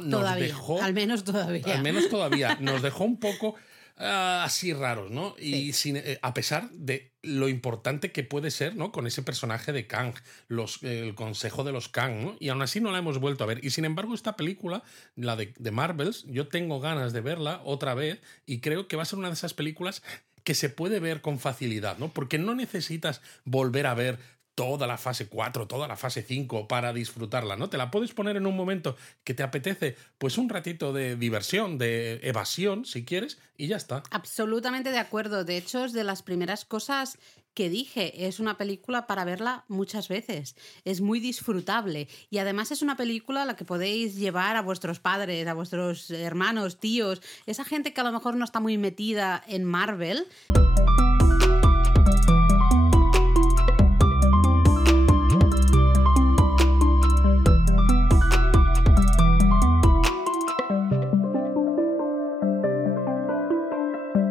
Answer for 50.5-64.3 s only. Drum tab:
HH |x-----------x-----------x-----------o-----------x-----------x-----------x-----------x--x--x--x--|x-----------x-----------x-----------x-----------x-----------x---x---x---x-----------------------|x-----------x-----------x-----------o-----------x-----------x-----------x-----------x--x--x--x--|x-----------x-----------x-----------x-----------x-----------x-----------x---x---x---------------|
CP |------------------------------------------------x-----------------------------------------------|------------------------------------------------x-----------------------------------------------|------------------------------------------------x-----------------------------------------------|------------------------------------------------x-----------------------------------------------|
SD |------------------------------------------------------------------------------------------------|------------------------------------------------------------------------------r-----------------|------------------------------------------------------------------------------------------------|------------------------------------------------------------------------------------------------|
BD |o-----------------------------------o-----------------------o-----------------o-----------------|------------------------------------o-----------------------------------------------o-----------|o-----------------------------------o-----------------------o-----------------o-----------------|------------------------------------o-----------------------------------------------------------|

HH |x-----------x-----------x-----------o-----------x-----------x-----------x-----------x--x--x--x--|x-----------x-----------x-----------x-----------x-----------x---x---x---x-----------------------|------------------------------------------------------------------------------------------------|------------------------------------------------------------------------------------------------|
CP |------------------------------------------------x-----------------------------------------------|------------------------------------------------x-----------------------------------------------|------------------------------------------------------------------------------------------------|------------------------------------------------------------------------------------------------|
SD |------------------------------------------------------------------------------------------------|------------------------------------------------------------------------------r-----------------|------------------------------------------------------------------------------------------------|------------------------------------------------------------------------------------------------|
BD |o-----------------------------------o-----------------------o-----------------o-----------------|------------------------------------o-----------------------------------------------------------|------------------------------------------------------------------------------------------------|------------------------------------------------------------------------------------------------|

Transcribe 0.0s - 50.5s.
Nos dejó. Al menos todavía. Al menos todavía. Nos dejó un poco Ah, así raros, ¿no? Y sin, eh, a pesar de lo importante que puede ser, ¿no? Con ese personaje de Kang, los, el consejo de los Kang, ¿no? Y aún así no la hemos vuelto a ver. Y sin embargo, esta película, la de, de Marvels, yo tengo ganas de verla otra vez y creo que va a ser una de esas películas que se puede ver con facilidad, ¿no? Porque no necesitas volver a ver toda la fase 4, toda la fase 5 para disfrutarla, ¿no? Te la puedes poner en un momento que te apetece, pues un ratito de diversión, de evasión, si quieres, y ya está. Absolutamente de acuerdo. De hecho, es de las primeras cosas que dije, es una película para verla muchas veces. Es muy disfrutable. Y además es una película a la que podéis llevar a vuestros padres, a vuestros hermanos, tíos, esa gente que a lo mejor no está muy metida en Marvel